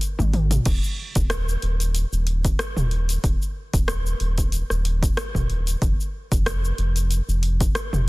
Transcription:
0.01 open hi-hat medium
0.01 shaker soft
0.19 0.59 G#1 medium
0.19 kick medium
0.19 high tom soft
0.19 shaker soft
0.34 open hi-hat soft
0.34 mid tom medium
0.51 mid tom medium
0.51 open hi-hat soft
0.51 shaker medium
0.65 0.78 D#1 medium
0.65 kick loud
0.65 open hi-hat medium
0.65 crash loud
0.65 shaker medium
0.84 shaker soft
1.15 1.56 D#1 medium
1.15 kick loud
1.15 open hi-hat soft
1.15 shaker medium
1.30 cross-stick loud
1.30 open hi-hat medium
1.30 shaker medium
1.49 shaker soft
1.62 2.04 D#1 medium
1.62 open hi-hat soft
1.80 open hi-hat soft
1.80 shaker medium
1.95 open hi-hat medium
1.95 shaker medium
2.13 2.53 D#1 medium
2.13 shaker soft
2.27 open hi-hat medium
2.45 kick medium
2.45 open hi-hat soft
2.45 shaker medium
2.59 cross-stick loud
2.59 open hi-hat medium
2.59 shaker medium
2.77 3.17 D#1 medium
2.77 mid tom medium
2.77 shaker soft
2.91 open hi-hat soft
3.09 open hi-hat soft
3.09 shaker medium
3.24 3.36 D#1 loud
3.24 kick loud
3.24 open hi-hat medium
3.24 shaker medium
3.42 shaker soft
3.73 4.14 D#1 medium
3.73 kick loud
3.73 open hi-hat soft
3.73 shaker medium
3.88 cross-stick loud
3.88 open hi-hat medium
3.88 shaker medium
4.06 shaker soft
4.20 4.62 D#1 medium
4.20 open hi-hat soft
4.38 kick medium
4.38 open hi-hat soft
4.38 shaker medium
4.52 open hi-hat medium
4.52 shaker medium
4.70 5.11 D#1 medium
4.70 cross-stick soft
4.70 shaker soft
4.85 open hi-hat medium
5.03 kick loud
5.03 open hi-hat soft
5.03 shaker medium
5.17 cross-stick loud
5.17 open hi-hat medium
5.17 shaker medium
5.35 5.75 D#1 medium
5.35 kick medium
5.35 mid tom medium
5.35 shaker soft
5.50 open hi-hat soft
5.67 open hi-hat soft
5.67 shaker medium
5.82 5.94 F1 loud
5.82 kick loud
5.82 open hi-hat medium
5.82 shaker medium
6.00 shaker soft
6.32 6.72 F1 medium
6.32 kick loud
6.32 open hi-hat soft
6.32 shaker medium
6.46 cross-stick loud
6.46 open hi-hat medium
6.46 shaker medium
6.65 shaker soft
6.78 7.20 F1 medium
6.78 open hi-hat soft
6.96 open hi-hat soft
6.96 shaker medium
7.11 open hi-hat soft
7.11 shaker medium
7.29 7.69 F1 loud
7.29 shaker soft
7.43 open hi-hat medium
7.60 kick loud
7.60 open hi-hat soft
7.60 shaker medium
7.75 cross-stick loud
7.75 open hi-hat medium
7.75 shaker medium
7.93 8.08 F1 medium
7.93 mid tom medium
7.93 shaker soft

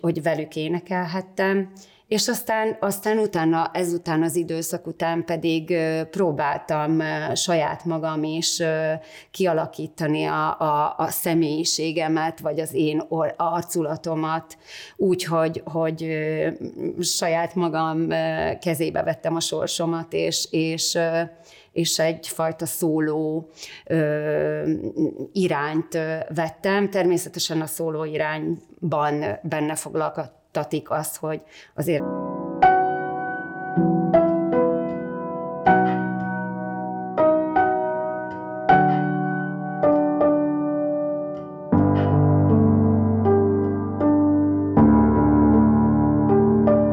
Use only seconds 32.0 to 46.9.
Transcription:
32.00 33.76 E3 soft
32.00 33.76 F#3 soft
32.00 33.77 B3 medium
32.00 35.67 C#4 medium
32.00 35.67 D#4 medium
32.00 32.58 B4 medium
32.00 35.67 C#5 medium
32.00 35.67 D#5 medium
32.62 34.10 F#4 medium
32.62 34.18 F#5 medium
33.76 34.86 E3 soft
33.76 34.86 F#3 soft
33.76 34.51 B3 soft
34.14 34.23 E4 medium
34.14 34.22 E5 medium
34.52 35.62 B3 medium
34.52 35.62 B4 medium
35.66 36.16 B2 soft
35.66 36.16 F#3 soft
35.66 36.17 D#4 medium
35.66 37.14 F#4 medium
35.66 37.14 F#5 medium
37.18 37.53 D#4 medium
37.18 37.53 D#5 medium
37.56 38.28 F#4 medium
37.56 38.28 F#5 medium
38.69 39.79 D3 soft
38.69 39.79 F#3 soft
38.69 39.80 C4 medium
38.69 39.80 F#4 medium
38.69 39.86 F#5 loud
39.83 39.92 D4 medium
39.83 39.92 D5 medium
40.21 41.31 D4 medium
40.21 41.31 D5 medium
41.72 44.72 G1 medium
41.72 44.73 G2 medium
42.11 43.59 D3 medium
42.49 43.97 A3 medium
43.25 44.73 G4 medium
44.00 45.49 D4 medium
44.77 46.93 D1 medium
44.77 46.93 D2 medium
45.15 46.63 D3 medium
45.53 46.93 A3 medium
46.29 46.93 G4 medium
46.67 46.93 D5 medium

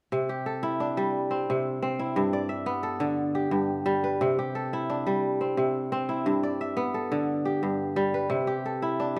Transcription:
0.12 1.49 C3 medium
0.29 1.71 G4 medium
0.46 1.78 A4 medium
0.63 1.99 E4 medium
0.80 2.48 D4 medium
0.97 2.22 G3 medium
1.31 1.82 C4 medium
1.50 2.22 C3 medium
1.82 2.72 C4 medium
1.99 3.56 E4 medium
2.16 3.50 G2 medium
2.33 3.44 D5 medium
2.49 3.52 E5 medium
2.66 4.27 B3 medium
2.83 4.15 A4 medium
3.00 4.26 D3 medium
3.35 4.38 G4 medium
3.51 4.26 G2 medium
3.86 4.26 G3 medium
4.04 5.27 B4 medium
4.21 5.56 C3 medium
4.39 5.80 G4 medium
4.55 5.87 A4 medium
4.73 6.08 E4 medium
4.90 6.58 D4 medium
5.07 6.31 G3 medium
5.41 5.92 C4 medium
5.57 6.31 C3 medium
5.92 6.83 C4 medium
6.09 7.66 E4 medium
6.26 7.61 G2 medium
6.43 7.54 D5 medium
6.61 7.64 E5 medium
6.77 8.36 B3 medium
6.94 8.26 A4 medium
7.12 8.36 D3 medium
7.45 8.47 G4 medium
7.63 8.36 G2 medium
7.96 8.36 G3 medium
8.14 9.19 B4 medium
8.30 9.19 C3 medium
8.47 9.19 G4 medium
8.66 9.19 A4 medium
8.82 9.19 E4 medium
9.00 9.19 D4 medium

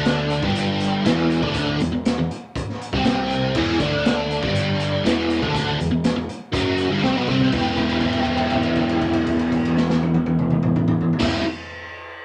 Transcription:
0.00 0.39 D2 medium
0.00 0.43 D3 medium
0.00 0.44 D4 loud
0.05 snare loud
0.05 closed hi-hat medium
0.30 closed hi-hat medium
0.42 1.01 G1 medium
0.42 1.05 G2 medium
0.42 1.05 G3 loud
0.42 kick loud
0.55 closed hi-hat loud
0.80 closed hi-hat medium
1.05 1.40 E1 medium
1.05 1.42 E2 medium
1.05 1.42 E3 loud
1.05 snare loud
1.05 closed hi-hat loud
1.30 closed hi-hat medium
1.42 1.77 D2 loud
1.42 1.79 D3 medium
1.42 1.80 D4 medium
1.42 kick loud
1.54 kick medium
1.54 closed hi-hat medium
1.79 1.91 E1 medium
1.79 1.91 E2 medium
1.79 closed hi-hat medium
1.92 2.16 E1 medium
1.92 2.12 E2 medium
2.05 snare loud
2.05 closed hi-hat loud
2.18 2.29 E1 medium
2.18 2.30 E2 medium
2.31 closed hi-hat medium
2.56 kick loud
2.56 closed hi-hat loud
2.70 snare soft
2.81 closed hi-hat medium
2.92 3.51 C2 medium
2.92 3.55 C3 medium
2.92 3.55 C4 loud
2.92 kick loud
3.05 snare loud
3.05 closed hi-hat medium
3.30 closed hi-hat medium
3.54 3.78 E1 loud
3.54 3.79 E2 medium
3.54 3.79 E3 loud
3.54 kick loud
3.54 crash loud
3.79 4.38 D2 loud
3.79 4.41 D3 medium
3.79 4.42 D4 loud
3.79 kick loud
3.79 closed hi-hat medium
4.05 snare loud
4.05 closed hi-hat medium
4.31 closed hi-hat medium
4.42 5.01 G1 loud
4.42 5.04 G2 medium
4.42 5.04 G3 medium
4.42 kick loud
4.55 closed hi-hat loud
4.80 closed hi-hat medium
5.04 5.39 E1 medium
5.04 5.41 E2 medium
5.04 5.42 E3 loud
5.04 snare loud
5.04 closed hi-hat medium
5.30 closed hi-hat medium
5.42 5.77 D2 loud
5.42 5.79 D3 medium
5.42 5.79 D4 medium
5.42 kick loud
5.55 kick loud
5.55 closed hi-hat loud
5.78 5.90 E1 medium
5.78 5.90 E2 medium
5.78 closed hi-hat medium
5.91 6.14 E1 medium
5.91 6.11 E2 medium
6.04 snare loud
6.04 closed hi-hat loud
6.16 6.28 E1 medium
6.16 6.29 E2 medium
6.29 closed hi-hat medium
6.52 6.88 F#1 medium
6.52 6.89 F#2 medium
6.52 6.90 F#3 loud
6.52 kick loud
6.52 closed hi-hat medium
6.77 closed hi-hat medium
6.89 7.01 G1 medium
6.89 7.03 G2 medium
6.89 7.03 G3 loud
7.01 7.12 C2 medium
7.01 7.15 C3 medium
7.01 7.16 C4 loud
7.01 snare medium
7.13 7.26 B1 medium
7.13 7.28 B2 medium
7.17 7.28 B3 loud
7.28 7.51 C2 loud
7.28 7.52 C3 medium
7.28 7.53 C4 loud
7.28 kick medium
7.40 kick medium
7.52 11.10 E1 medium
7.52 11.14 E3 medium
7.52 11.15 B3 loud
7.52 11.15 E4 loud
7.52 kick loud
7.52 crash medium
7.57 11.16 G4 loud
7.76 kick medium
7.76 crash soft
7.89 crash soft
8.00 kick medium
8.00 crash soft
8.13 crash soft
8.25 kick medium
8.25 crash soft
8.37 crash soft
8.50 kick medium
8.50 crash medium
8.63 crash soft
8.75 kick medium
8.75 crash soft
8.89 crash soft
9.01 kick medium
9.01 crash medium
9.13 crash soft
9.27 kick medium
9.27 crash medium
9.39 crash soft
9.52 kick medium
9.52 crash medium
9.65 crash soft
9.77 snare medium
9.90 snare medium
10.03 high tom medium
10.14 high tom medium
10.26 high tom medium
10.39 mid tom medium
10.50 mid tom medium
10.63 mid tom medium
10.76 mid tom loud
10.88 mid tom medium
11.01 floor tom loud
11.13 floor tom medium
11.19 11.41 E1 medium
11.19 11.42 E3 medium
11.19 11.43 B3 loud
11.19 11.44 E4 loud
11.19 kick loud
11.19 snare medium
11.19 crash loud
11.23 11.44 G4 loud

